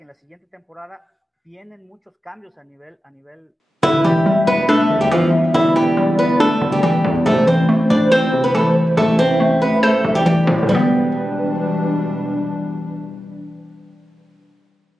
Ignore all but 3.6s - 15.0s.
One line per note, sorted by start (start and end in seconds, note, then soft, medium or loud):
3.83 4.24 E1 loud
3.83 7.22 D3 medium
3.83 4.89 D3 medium
3.83 4.01 E3 medium
3.83 7.22 G3 medium
3.83 7.22 B3 medium
3.83 10.65 E4 loud
3.83 4.01 E4 medium
3.83 5.50 E5 loud
4.04 5.10 E3 medium
4.04 4.45 G3 medium
4.04 4.45 G4 medium
4.26 5.33 G3 medium
4.47 4.92 E1 loud
4.47 4.66 B3 medium
4.47 4.65 B4 medium
4.69 4.99 A3 medium
4.69 5.76 D4 medium
4.69 4.99 A4 medium
4.90 5.11 E2 loud
4.90 5.53 D3 medium
5.01 5.10 G3 medium
5.01 5.10 G4 medium
5.11 5.74 E3 loud
5.11 5.30 F3 medium
5.11 5.29 F4 medium
5.54 6.10 E1 loud
5.54 6.60 D3 medium
5.54 5.73 E3 medium
5.54 5.72 E4 medium
5.54 7.22 D5 loud
5.76 6.82 E3 medium
5.76 6.17 G3 medium
5.76 6.16 G4 medium
5.97 7.04 G3 medium
6.08 6.59 G1 loud
6.19 6.37 B3 medium
6.19 6.37 B4 medium
6.40 6.71 A3 medium
6.40 7.26 D4 medium
6.40 6.70 A4 loud
6.61 7.03 E1 loud
6.61 7.26 D3 medium
6.72 6.82 G3 medium
6.72 6.81 G4 medium
6.83 7.26 E3 loud
6.83 7.24 G3 medium
6.83 7.23 G4 medium
7.04 7.25 E2 loud
7.26 7.88 A1 loud
7.26 10.65 C3 medium
7.26 8.32 C3 medium
7.26 10.65 E3 medium
7.26 10.65 A3 medium
7.26 7.44 A3 medium
7.26 7.44 A4 medium
7.26 8.93 C5 loud
7.47 8.53 E3 medium
7.47 7.88 C4 medium
7.47 7.88 C5 medium
7.69 8.76 A3 medium
7.90 8.24 A1 loud
7.90 8.09 D4 medium
7.90 8.08 D5 medium
8.12 8.42 C4 medium
8.12 8.42 C5 loud
8.12 9.19 C5 medium
8.22 8.53 G1 loud
8.33 8.96 C3 medium
8.44 8.53 B3 medium
8.44 8.53 B4 medium
8.54 9.18 E3 medium
8.54 8.73 A3 medium
8.54 8.72 A4 medium
8.97 10.00 A1 loud
8.97 10.03 C3 medium
8.97 9.16 A3 medium
8.97 9.15 A4 medium
8.97 10.22 E5 loud
9.19 10.25 E3 medium
9.19 9.59 C4 medium
9.19 9.59 C5 medium
9.40 10.47 A3 medium
9.62 9.80 B3 medium
9.62 9.80 B4 medium
9.83 10.14 A3 medium
9.83 10.13 A4 medium
9.83 10.69 C5 medium
10.04 10.25 A1 loud
10.04 10.69 C3 medium
10.15 10.25 G3 medium
10.15 10.24 G4 medium
10.26 10.65 E3 medium
10.26 10.67 G3 medium
10.26 10.66 G4 medium
10.26 10.46 D5 medium
10.47 10.68 A2 loud
10.47 10.67 C5 medium
10.63 14.25 D3 medium
10.67 12.36 E1 loud
10.67 14.31 B2 medium
10.67 14.29 E3 medium
10.67 14.31 E3 medium
10.67 11.93 G3 medium
10.67 14.31 G3 medium
10.67 14.31 D4 loud
10.67 11.93 B4 loud
10.71 14.33 G3 medium
10.71 14.37 B3 medium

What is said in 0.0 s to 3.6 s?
en la siguiente temporada vienen muchos cambios a nivel, a nivel